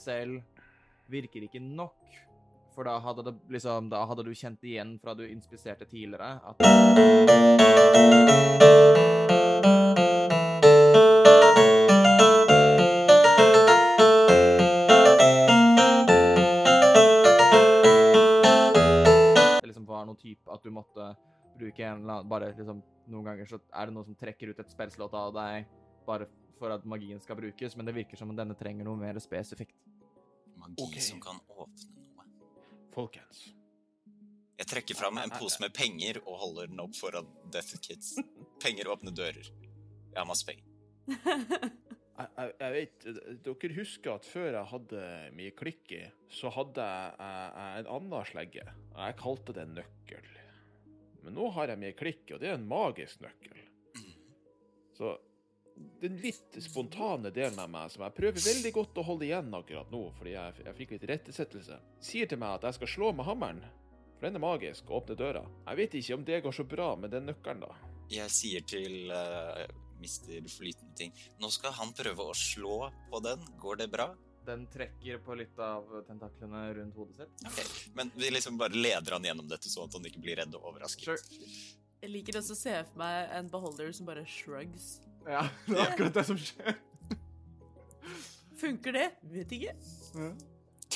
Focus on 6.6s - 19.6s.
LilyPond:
<<
  \new Staff \with { instrumentName = "Harpsichord" } { \time 6/8 \key d \minor \tempo 4. = 66 e''4 d''8 cis''16 d''16 e''16 f''16 e''8 | d''4. r4. | a'4 d''16 bes'16 cis''8 d''16 f''16 e''8 | f''4 d''16 bes'16 c''16 a'16 bes'8 a'8 |
c''4 f''16 d''16 e''8 f''8 g''8 | a''4 f''16 d''16 e''8 d''16 bes'16 c''8 | e'4 a'8 gis'8 a'8 b'8 | }
  \new Staff \with { instrumentName = "Harpsichord" } { \time 6/8 \key d \minor << { bes4. a4. | a2. | r2. | r2. |
r2. | r2. | r2. | } \\ { g,8 a,8 bes,8 a,8 bes,8 cis8 | d8 e8 f8 g8 f8 e8 | d8 a8 <a d'>8 a,8 g8 <a e'>8 | d,8 f8 d'8 a8 f'8 a8 |
f,8 f8 <a c'>8 c8 bes8 <bes c'>8 | f,8 f8 c'8 a8 f'8 a8 | a,8 a8 <a c'>8 e,8 e8 <b d'>8 | } >> }
>>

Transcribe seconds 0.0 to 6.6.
selv virker ikke nok. For da hadde, det, liksom, da hadde du kjent igjen fra du inspiserte tidligere, at